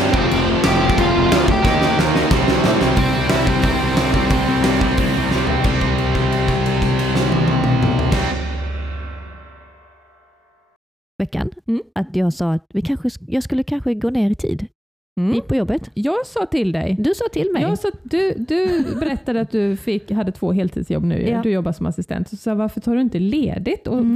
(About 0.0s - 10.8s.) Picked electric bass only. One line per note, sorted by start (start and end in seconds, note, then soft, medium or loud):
0.14 0.25 F1 medium
0.32 0.55 F1 loud
0.65 0.88 F1 loud
0.99 1.10 F1 loud
1.16 1.27 F1 loud
1.33 1.44 D2 medium
1.48 1.60 D2 loud
1.65 1.88 D#2 loud
1.99 2.21 D#2 medium
2.31 2.43 C2 medium
2.48 2.59 C2 medium
2.66 2.77 A2 medium
2.82 2.93 C2 medium
2.97 3.12 C2 medium
3.17 3.30 C2 medium
3.33 3.47 C2 medium
3.47 3.62 C2 medium
3.64 3.79 C2 medium
3.82 3.96 C2 medium
3.98 4.12 C2 medium
4.14 4.29 C2 medium
4.31 4.46 C2 medium
4.48 4.63 C2 medium
4.65 4.80 C2 medium
4.82 4.96 C2 medium
4.98 5.13 C2 medium
5.17 5.31 C2 medium
5.34 5.47 C2 medium
5.51 5.64 C2 medium
5.65 8.04 C2 medium
8.13 8.27 C2 medium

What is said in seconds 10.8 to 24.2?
veckan, Mm. att jag sa att vi kanske, jag skulle kanske gå ner i tid Mm. på jobbet. Jag sa till dig, Du sa till mig. jag sa, du, du berättade att du fick, hade två heltidsjobb nu, Ja. du jobbar som assistent. Så sa varför tar du inte ledigt och Mm.